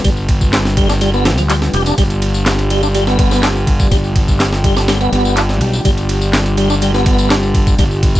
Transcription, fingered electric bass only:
0.04 G1
1.38 D2
1.74 F1
1.98 G1
3.92 G1
5.12 G1
5.61 B1
5.85 G1
7.79 G1

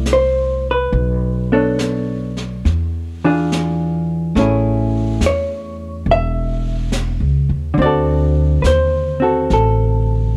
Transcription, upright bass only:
Already playing: C2
0.92 B1
2.65 E2
4.35 A1
5.21 E2
6.06 E1
7.20 C#2
7.49 D#2
7.78 D2
8.64 D#2
9.50 A1

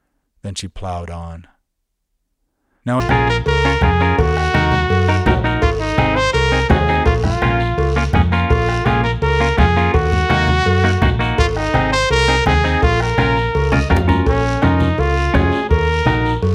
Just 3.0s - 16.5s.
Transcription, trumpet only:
3.11 G#4
3.30 A#4
3.48 A#4
3.84 G#4
4.19 F#4
5.62 F4
5.80 D#4
6.16 C5
6.33 A#4
6.69 G#4
7.06 F4
7.24 F4
8.50 F4
8.85 G#4
9.04 A#4
9.23 A#4
9.58 G#4
9.94 F#4
11.39 F4
11.56 D#4
11.92 C5
12.11 A#4
12.47 G#4
12.83 F4
13.02 A#4
14.28 C#4
14.62 D#4
15.00 F4
15.35 G#4
15.70 A#4

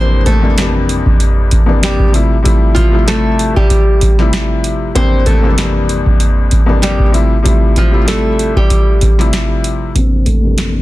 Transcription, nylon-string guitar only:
Already playing: C4 C5
0.26 A3 A4
1.84 G3 G4
2.75 F3 F4
3.08 A3 A4
3.56 G3 G4
4.96 C4 C5
5.26 A3 A4
6.82 G3 G4
7.78 F3 F4
8.08 A3 A4
8.57 G3 G4
9.97 C4 C5
10.26 A3 A4

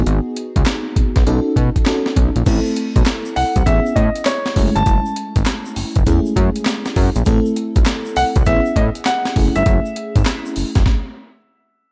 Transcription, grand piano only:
3.36 F#5
3.66 E5
3.96 D#5
4.26 C#5
4.75 A5
8.17 F#5
8.46 E5
8.76 D#5
9.06 F#5
9.56 E5

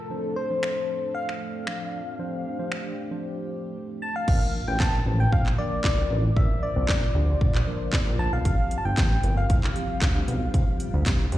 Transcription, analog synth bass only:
4.28 A#1
4.68 A1
4.80 A#1
5.06 A1
5.32 A#1
5.84 C2
6.10 A1
6.37 A#1
6.76 C2
6.89 A#1
7.15 D2
7.41 A#1
8.07 A#1
8.19 A#1
8.33 B1
8.45 C2
8.85 G1
8.98 A1
9.23 G1
9.50 C2
10.02 D2
10.28 B1
10.54 C2
10.94 D2
11.06 C2
11.32 F2

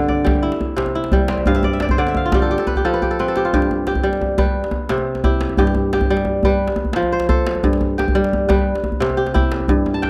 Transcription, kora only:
Already playing: G2 D3 C4 G4 A4 E5
0.08 D5
0.25 G3
0.43 E4
0.76 C3
0.95 E4
1.13 G3
1.29 C4
1.47 G2 F5
1.56 E5
1.64 D5
1.73 E5
1.82 D5
1.91 C5
1.98 D3 D5
2.08 E5
2.17 F5
2.26 F4
2.34 G3 G4
2.42 A4
2.51 G4
2.59 A4
2.67 B4
2.77 G4
2.85 F3 A4
2.94 B4
3.02 G4
3.11 A4
3.20 C4 B4
3.28 A4
3.37 G4
3.45 F4
3.54 G2 G4
3.87 G4
4.03 G3
4.38 G3 B4
4.90 C3
5.24 E4 G4
5.58 G2 G4
5.93 G4
6.10 G3
6.45 G3 B4
6.96 F3
7.12 C5
7.29 A4 C5
7.64 G2
7.98 G4
8.15 G3
8.48 G3 B4
9.00 C3
9.17 G4
9.34 E4 G4
9.69 G2
9.94 A5
10.02 G5

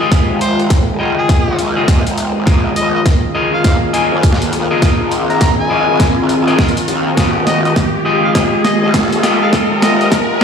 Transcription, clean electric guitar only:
0.00 F4 G4 G#4 D#5
0.11 F4 G4 G#4 D#5
0.99 F4 G#4 D#5 G5
1.76 F4 G4 G#4 D#5
2.46 F4 G#4 A#4 D#5
3.35 F4 G#4 A#4 D#5
3.93 F4 G#4 A#4 D#5
4.71 F4 G#4 A#4 D#5
4.82 F4 A#4
5.70 F4 G#4 A#4 D#5
6.47 F4 G#4 A#4 D#5
7.17 F4 G4 G#4 D#5
8.05 F4 G4 G#4 D#5
8.34 F4 G4 G#4 D#5
9.23 F4 G4 G#4 D#5
9.52 F4 G4 G#4 D#5

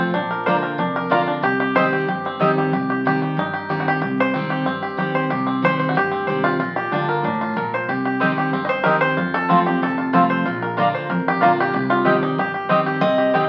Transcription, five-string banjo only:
Already playing: C5
0.00 C4
0.14 D4
0.31 A#4
0.46 C5
0.63 A#4
0.79 D4
0.96 A#4
1.12 F4
1.28 D4
1.43 G4
1.60 G4
1.76 C5
1.93 G4
2.08 G4
2.26 C4
2.41 G4
2.58 G4
2.73 G4
2.90 G4
3.07 G4
3.22 G4
3.39 D#4
3.53 G4
3.70 G4
3.80 F#4
3.88 G4
4.02 G4
4.20 C5
4.34 C4
4.50 G4
4.66 C4
4.82 G4
4.98 G4
5.15 C5
5.30 G4
5.47 C4
5.65 C5
5.79 C5
5.89 F#4
5.97 G4
6.11 C4
6.27 C5
6.44 F4
6.60 F4
6.76 G4
6.92 D4
7.09 A#4
7.25 D4
7.41 F4
7.57 A#4
7.74 C5
7.89 G4
8.05 G4
8.21 C4
8.38 G4
8.53 C4
8.65 D#5
8.69 C5
8.84 A#4
9.01 C5
9.17 F4
9.34 A4
9.50 C4
9.66 G4
9.83 A4
9.98 F4
10.13 A4
10.30 C5
10.46 F4
10.62 A#4
10.77 F4
10.94 C5
11.10 A#4
11.28 G4
11.43 F4
11.60 G4
11.74 G4
11.90 F4
12.05 G4
12.23 D#4
12.39 G4
12.54 G4
12.69 C4
12.86 G4
13.01 C4
13.18 G4
13.34 C4

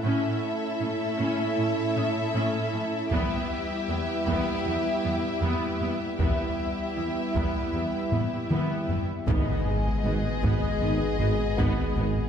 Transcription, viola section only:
0.05 C#4 E4
0.81 C#4
1.20 C#4
1.58 C#4
1.97 C#4
2.35 C#4
2.73 C#4
3.11 B3 E4
3.89 B3
4.27 B3
4.66 B3
5.04 B3
5.43 B3
5.82 B3
6.20 B3 E4
6.97 B3
7.35 B3
7.74 B3
8.12 B3
8.51 B3
8.90 B3
9.28 B3
10.05 B3
10.43 B3
10.81 B3
11.20 B3
11.58 B3
11.97 B3

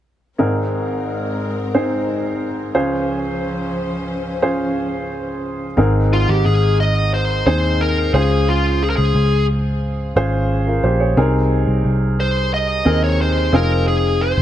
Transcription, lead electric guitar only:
6.13 F4
6.29 G4
6.46 G#4
6.80 D#5
7.14 C5
7.47 C5
7.81 A#4
8.14 G#4
8.49 F4
8.83 G#4
8.90 A#4
8.96 G#4
12.20 C5
12.54 D#5
13.04 C#5
13.21 C5
13.55 A#4
13.88 G#4
14.21 C5

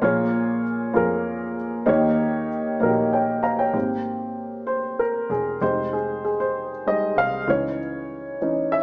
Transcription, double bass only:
0.02 A#1
0.95 F2
1.89 D#2
2.82 A#1
3.73 G#1
5.30 E1
5.61 F1
7.16 C2
7.48 C#2

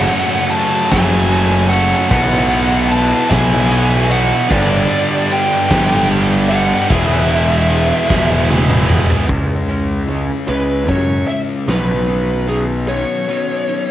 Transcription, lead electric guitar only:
Already playing: F#5
0.51 A5
0.92 G#5
1.69 F#5
2.10 F#5
2.89 A5
3.30 G#5
4.11 F#5
4.51 D5
5.32 G5
6.49 F#5
6.90 E5
10.48 B4
10.89 C#5
11.28 E5
11.70 B4
12.49 G#4
12.88 C#5

